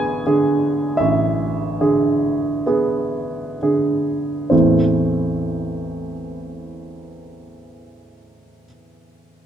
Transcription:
Already playing: A1 D3 B3 G#4 G#5 B5
0.27 D3 G#4
0.97 A1 E5
1.81 D3 G#4
2.66 B3 G#4
3.63 D3 G#4
4.50 A1 E2 E3 A3 C4 E4 C5

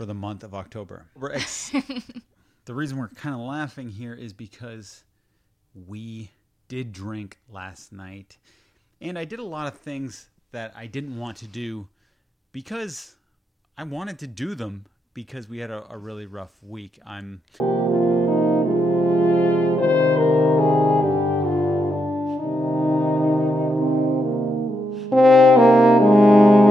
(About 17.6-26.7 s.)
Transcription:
Already playing: C3 F3 A#3 G4
17.88 F4
18.27 D#4
18.65 F3 G#3 F4
19.78 C3 D#3 G3 C5
20.17 A#4
20.59 G#4
21.01 G2 D3 G4
21.45 F4
21.91 D4
22.39 C3 D#3 G3 D#4
23.79 C4
24.23 A#3
24.69 G#3
25.12 C3 C4 D#4
25.57 A#3
26.01 G#3
26.37 D#4

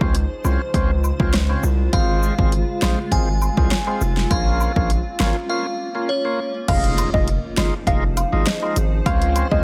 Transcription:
Already playing: C#3 G#3 F4 C5
0.01 C#2 C4 C#4 F4, kick
0.15 closed hi-hat
0.44 C2 C4 C#4 F4, cabasa, high woodblock
0.74 C#2 C4 C#4 F4, kick, closed hi-hat
1.04 cabasa, high woodblock
1.20 C#2 C4 C#4 F4, kick
1.33 cross-stick, snare, closed hi-hat
1.49 C4 C#4 F4, high woodblock
1.63 C2, cabasa
1.93 G#1 G#3 C4 F4 F5, kick, closed hi-hat, high woodblock
2.23 cabasa
2.38 G#1 G#3 C4 F4, kick
2.52 closed hi-hat
2.82 A#1 G#3 C4 F4, cross-stick, snare, cabasa, high woodblock
3.12 G#1 G#3 C4 F4 G#5, kick, closed hi-hat
3.42 cabasa, high woodblock
3.57 C2 G#3 C4 F4, kick
3.71 cross-stick, snare, closed hi-hat
3.87 G#3 C4 F4, high woodblock
4.01 F1, cabasa
4.17 snare
4.31 A#1 A#3 C#4 F4 F5, kick, closed hi-hat, high woodblock
4.60 cabasa, high woodblock
4.76 A#1 A#3 C#4 F4, kick
4.90 closed hi-hat
5.20 G#1 A#3 C#4 F4, cross-stick, snare, cabasa, high woodblock
5.49 A#3 C#4 F4 F5
5.95 A#3 C#4 F4
6.09 C#5
6.25 A#3 C#4 F4
6.68 F1 F3 G#3 D#4 F4 G#4 C5 F5, kick, closed hi-hat, crash, impact, high woodblock
6.84 closed hi-hat
6.98 closed hi-hat, cabasa, high woodblock
7.14 F1 D#4 F4 D#5, kick
7.28 closed hi-hat
7.57 G1 G#3 D#4 F4 D#5, cross-stick, snare, closed hi-hat, cabasa, high woodblock
7.87 F1 G#3 D#4 F4 F5, kick, closed hi-hat
8.17 F5, closed hi-hat, cabasa, high woodblock
8.32 G#1 G#3 D#4 F4
8.46 D#5, cross-stick, snare, closed hi-hat
8.62 G#3 D#4 F4, high woodblock
8.76 G#1, closed hi-hat, cabasa
9.06 C#2 C#3 G#3 C4 C#4 F4 F5, kick, closed hi-hat, high woodblock
9.22 closed hi-hat
9.36 closed hi-hat, cabasa, high woodblock
9.51 C#2 C4 C#4 F4 D#5, kick

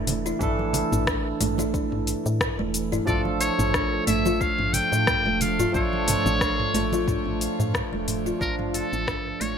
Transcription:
Already playing: E1 E3 A3 D4 E4 A4
0.07 open hi-hat, muted conga, low conga, shaker
0.26 E4, shaker
0.39 A1 E3 A3 D4 E4 A4, kick, mid tom, high conga, shaker
0.59 high conga
0.73 open hi-hat, low conga, shaker
0.92 A1, mid tom, muted conga, shaker
1.07 D4, kick, cross-stick, shaker
1.41 A1 A3, mid tom, open hi-hat, shaker
1.58 E4, muted conga, high conga, shaker
1.74 D4, kick, shaker
1.92 A1, mid tom
2.07 open hi-hat, shaker
2.26 A2, shaker
2.41 kick, cross-stick, mid tom, shaker
2.59 E1 A3
2.74 open hi-hat, shaker
2.92 E4, mid tom, shaker
3.05 A1 F3 A3 D4 F4 D5, kick, mid tom, high conga, shaker
3.10 A4
3.15 A3
3.25 high conga
3.41 C#5, open hi-hat, shaker
3.57 A1 D4, mid tom, muted conga, shaker
3.74 D4, kick, cross-stick, shaker
3.85 F4
4.07 A1 A3 E5, mid tom, open hi-hat, shaker
4.25 F4, muted conga, high conga, shaker
4.41 D4 F5 A5, kick, shaker
4.59 A1, mid tom, muted conga
4.73 G5, open hi-hat, low conga, shaker
4.92 A2, muted conga, shaker
5.07 kick, cross-stick, mid tom, shaker
5.26 E1 A3
5.41 F5, open hi-hat, muted conga, low conga, shaker
5.59 F4, mid tom, shaker
5.72 A1 F3 A3 D4 F4 A4 C#5, kick, high conga, shaker
5.93 high conga
6.08 mid tom, open hi-hat, low conga, shaker
6.26 A1, muted conga, shaker
6.41 D4, kick, cross-stick, shaker
6.60 mid tom
6.74 A1 A3, open hi-hat, shaker
6.92 F4, muted conga, high conga, shaker
7.08 D4, kick, mid tom, shaker
7.26 A1
7.41 open hi-hat, shaker
7.60 A2, mid tom, shaker
7.74 kick, cross-stick, shaker
7.93 E1 A3
8.08 mid tom, open hi-hat, shaker
8.26 F4, shaker
8.39 A1 F3 D4 F4 A#4, kick, high conga, shaker
8.59 mid tom, high conga
8.74 A4, open hi-hat, shaker
8.93 A1, muted conga, shaker
9.02 G4
9.07 D4, kick, cross-stick, mid tom, shaker
9.41 A1 A3 C#5, open hi-hat, shaker

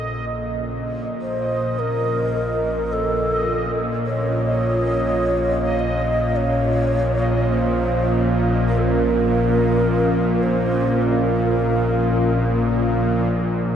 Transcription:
Already playing: A#1 A#2 A#3 C#4 F4 D#5 F5
1.21 C5
1.79 A#4
2.92 A4
4.06 C#5
5.79 D#5
6.36 C#5
7.53 C5
8.68 A#4
8.78 A4
8.82 A#4
10.43 C5
11.02 A#4
13.31 A#1 A#2 A#4

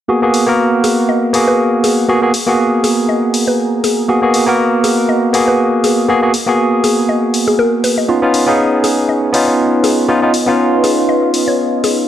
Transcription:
0.08 A#3 B3 F#4 G#4 F#5 G#5 A#5 D#6
0.22 A#3 B3 F#4 G#4
0.34 open hi-hat
0.46 A#3 B3 F#4 A#4 F#5
0.84 G#4, open hi-hat
1.09 D#5
1.33 A#3 B3 F#4 G#4, open hi-hat
1.48 B4
1.84 G#4, open hi-hat
2.08 A#3 B3 F#4 G#4
2.22 A#3 B3 F#4 G#4
2.34 open hi-hat
2.46 A#3 B3 F#4 G#4 F#5
2.84 G#4, open hi-hat
3.09 D#5
3.34 open hi-hat
3.48 B4
3.84 G#4, open hi-hat
4.08 A#3 B3 F#4 G#4
4.22 A#3 B3 F#4 G#4
4.34 open hi-hat
4.46 A#3 B3 F#4 A#4 F#5
4.84 G#4, open hi-hat
5.09 D#5
5.33 A#3 B3 F#4 G#4, open hi-hat
5.48 B4
5.84 G#4, open hi-hat
6.08 A#3 B3 F#4 G#4
6.22 A#3 B3 F#4 G#4
6.34 open hi-hat
6.46 A#3 B3 F#4 G#4 F#5
6.84 G#4, open hi-hat
7.09 D#5
7.34 open hi-hat
7.48 G#4
7.59 A#4
7.84 B4, open hi-hat
7.98 D#5
8.08 B3 C#4 D#4 F4 B4 D#5 F5 C#6
8.22 B3 C#4 D#4 F4
8.34 open hi-hat
8.46 B3 C#4 D#4 G#4 F5
8.84 G#4, open hi-hat
9.09 D#5
9.33 B3 C#4 D#4 F4, open hi-hat
9.48 C#5
9.84 G#4, open hi-hat
10.08 B3 C#4 D#4 F4 D#6
10.22 B3 C#4 D#4 F4
10.34 open hi-hat
10.47 B3 C#4 D#4 F4 F5
10.84 G#4, open hi-hat
11.09 D#5
11.34 open hi-hat
11.48 C#5
11.84 G#4, open hi-hat

